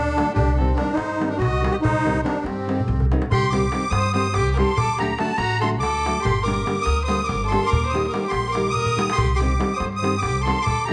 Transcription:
Already playing: D2 D4 A4
0.07 darbuka tek
0.16 D3 F#3 A3 D4, darbuka tek
0.34 C2 D4 G4, darbuka dum
0.49 darbuka tek
0.56 D#3 C4 A4, darbuka tek
0.60 G3 C4 D#4
0.74 D4 A#4, darbuka tek
0.79 D#3 G3 C4 D#4
0.87 darbuka tek
0.93 G2 D#4
0.97 C5, darbuka tek
1.10 darbuka tek
1.19 D#3 G3 C4 D#4, darbuka tek
1.27 D4 A#4
1.32 darbuka tek
1.37 C2 F#4 D#5
1.42 darbuka tek, darbuka dum
1.54 darbuka tek
1.62 D#3 G3 C4 D#4, darbuka tek
1.71 G4 D#5
1.81 C2 D#4 C5, darbuka dum
1.96 darbuka tek
2.04 D#3 G3 C4 D#4, darbuka tek
2.17 darbuka tek
2.23 D#3 G3 C4 D4 D#4 A#4, darbuka tek
2.36 darbuka tek
2.42 G2 C4 G4
2.46 darbuka tek
2.67 D#3 G3 C4 D#4, darbuka tek
2.80 darbuka dum
2.88 C2, darbuka dum
3.00 darbuka dum
3.12 D#3 G3 C4 D#4, darbuka tek
3.22 darbuka tek
3.31 C2 G4 C6, darbuka dum
3.50 D#3 G3 C4 D#4 G4 D6, darbuka tek
3.55 G4
3.72 D#3 G3 C4 D#4 G4, darbuka tek
3.90 G2 C5 D#6, darbuka tek
4.13 D#3 G3 C4 D#4 G4 C5 D#6, darbuka tek
4.34 C2 G4 D6, darbuka tek
4.47 darbuka tek
4.51 A#4 D6
4.57 D#3 G3 C4 D#4 G4 A4 C6, darbuka tek
4.76 D2 A4 D6, darbuka dum
4.99 D3 F#3 A3 D4 F#4 G4 A#5, darbuka tek
5.18 D3 F#3 A3 D4 F#4 A5, darbuka tek
5.37 A1 F#4 A#5, darbuka tek
5.50 darbuka tek
5.60 D3 F#3 A3 D4 F#4 A4 C6, darbuka tek
5.79 D2 A4 D6, darbuka tek
5.94 darbuka tek
6.06 D3 F#3 A3 D4 F#4, darbuka tek
6.22 G1 G4 C6, darbuka dum
6.42 D3 G3 A#4 D6
6.46 A#3 D4 G4, darbuka tek
6.65 D3 G3 A#3 D4 G4, darbuka tek
6.82 A#4 D#6
6.86 D2, darbuka tek
6.97 darbuka tek
7.04 D3 G3 C5 D#6
7.08 A#3 D4 G4, darbuka tek
7.24 A#4 D6
7.29 G1, darbuka tek
7.41 darbuka tek
7.46 A4 C6
7.51 D3 G3 A#3 D4 G4, darbuka tek
7.62 A#4, darbuka tek
7.67 D6
7.72 D#2, darbuka dum
7.85 C5, darbuka tek
7.89 D#3 D#6
7.94 G3 A#3 D#4 G4, darbuka tek
8.04 darbuka tek
8.08 A#4 D6
8.13 D#3 G3 A#3 D#4 G4, darbuka tek
8.23 G4, darbuka tek
8.28 A#1 C6, darbuka tek
8.44 darbuka tek
8.50 A#4 D6
8.55 D#3 G3 A#3 D#4 G4, darbuka tek
8.65 A#4, darbuka tek
8.70 D#6
8.75 D#2, darbuka dum
8.86 darbuka dum
8.96 D#3 G3 A#3 D#4 G4, darbuka tek
9.10 G4 C6, darbuka tek
9.18 C2, darbuka dum
9.35 G4 D6
9.40 D#3 G3 C4 D#4 G4, darbuka tek
9.59 D#3 G3 C4 D#4 G4, darbuka tek
9.73 C5 D#6
9.80 G2, darbuka tek
9.92 D#6, darbuka tek
9.99 D#3 G3 C4 C5
10.04 D#4 G4, darbuka tek
10.18 G4 D6
10.23 C2, darbuka tek
10.36 darbuka tek
10.41 A4 C6
10.46 D#3 G3 C4 D#4 G4, darbuka tek
10.57 darbuka tek
10.61 A4 D6
10.67 D2, darbuka dum
10.86 D3 F#3 G4 A#5, darbuka tek

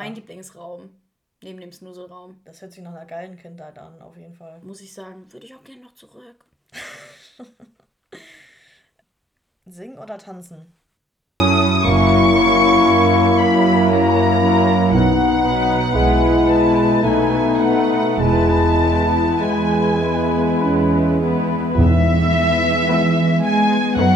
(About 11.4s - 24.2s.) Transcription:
Already playing: F#2 F#3 C#4 E4 A4 D#6
11.84 F#1 F#2 F#3 A#3 C#4 E4 A#4 C#6
12.36 F#3 C#4 E4 A#4
12.87 F#2
13.38 F#3 C#4 E4 A#4 B5
13.90 F#2 A#3 E4 A#5
14.42 F#3 C#4 E4 A#4
14.93 B1 B2 B3 D#4 F#5
15.44 F#3 B3 D#4 B4
15.93 B1 B2 G#3 B3 E4 B4
16.48 G#3 B3 E4 B4 A5
17.02 B1 B2 A3 B3 D#4 B4 G#5
17.60 A3 B3 D#4 B4 F#5
18.19 E1 E2 G#3 B3 E4 B4 A5
18.81 G#3 B3 E4 B4
19.41 E2 G#3 E4 G#5
20.00 G#3 B3 E4 B4
20.61 E2 C#4
21.20 G#3 B3 E4 B4
21.78 E2 E3 G#3 B3 E5
22.89 G#3 B3 E4 B4
23.44 G#3 G#5
23.97 F#2 F#3 A3 B3 D#4 B4 F#5

